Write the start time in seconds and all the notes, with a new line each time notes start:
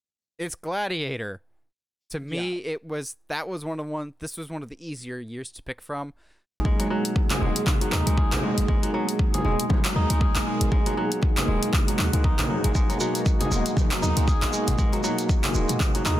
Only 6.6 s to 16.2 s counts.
Already playing: B2 F#3 G#3 A#3 D#4 G#4
6.65 G#1 G#3, kick, high conga
6.79 F#3, closed hi-hat, muted conga
6.90 F#3
7.05 closed hi-hat
7.16 kick, muted conga
7.30 G#4, clap, closed hi-hat, low conga
7.41 D#1 G#3, muted conga
7.56 closed hi-hat
7.67 kick, clap, muted conga, low conga
7.81 F#3, closed hi-hat
7.92 D#2 D#4, clap, muted conga, high conga, low conga
8.06 C#2 G#3, closed hi-hat, high conga
8.18 G#4, kick
8.32 G#1, clap, closed hi-hat, muted conga, low conga
8.43 G#3, high conga
8.58 G#1, closed hi-hat, muted conga
8.68 G#1 G#3, kick, high conga
8.83 F#3, closed hi-hat, muted conga
8.94 F#3
9.09 closed hi-hat
9.19 kick, muted conga
9.34 G#4, closed hi-hat, high conga, low conga
9.44 D#1 G#3, muted conga
9.60 closed hi-hat
9.70 kick, muted conga, high conga, low conga
9.85 F#3, clap, closed hi-hat
9.95 D#2 D#4, muted conga, high conga
10.10 C#2 G#3, closed hi-hat
10.21 G#4, kick
10.35 G#1, clap, closed hi-hat, muted conga
10.47 G#3
10.61 G#1, closed hi-hat, muted conga
10.72 G#1 G#3, kick, high conga
10.86 F#3, closed hi-hat, muted conga
10.97 F#3
11.12 closed hi-hat
11.22 kick, muted conga
11.37 G#4, clap, closed hi-hat, low conga
11.48 D#1 G#3, muted conga
11.63 closed hi-hat
11.73 kick, clap, muted conga, low conga
11.88 F#3, closed hi-hat
11.98 D#2 F#4, clap, muted conga, high conga, low conga
12.13 C#2 G#3, closed hi-hat, high conga
12.24 D#4, kick
12.39 G#1, clap, closed hi-hat, muted conga, low conga
12.49 F#3, high conga
12.64 G#1 G#3, closed hi-hat, muted conga
12.75 G#1 G#3 F#4, kick, high conga, shekere
12.90 F#3, closed hi-hat, muted conga, shekere
13.00 F#3, shekere
13.15 closed hi-hat, shekere
13.26 kick, muted conga, shekere
13.41 G#4, closed hi-hat, high conga, low conga, shekere
13.52 D#1 G#3, muted conga, shekere
13.66 closed hi-hat, shekere
13.77 kick, muted conga, high conga, low conga, shekere
13.91 F#3, clap, closed hi-hat, shekere
14.02 D#2 D#4, muted conga, high conga, shekere
14.17 C#2 G#3, closed hi-hat, shekere
14.27 G#4, kick, shekere
14.41 G#1, clap, closed hi-hat, muted conga, shekere
14.53 G#3, shekere
14.67 G#1, closed hi-hat, mid tom, muted conga, shekere
14.78 G#1 G#3, kick, high conga, shekere
14.93 F#3, closed hi-hat, muted conga, shekere
15.04 F#3, shekere
15.18 closed hi-hat, shekere
15.29 kick, muted conga, shekere
15.44 G#4, clap, closed hi-hat, low conga
15.54 D#1 G#3, muted conga, shekere
15.68 closed hi-hat, mid tom, shekere
15.80 kick, clap, muted conga, low conga, shekere
15.95 F#3, closed hi-hat, shekere
16.06 D#2 D#4, clap, muted conga, high conga, low conga, shekere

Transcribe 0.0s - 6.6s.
it's Gladiator. To me, it was that was one of the one. This was one of the easier years to pick from.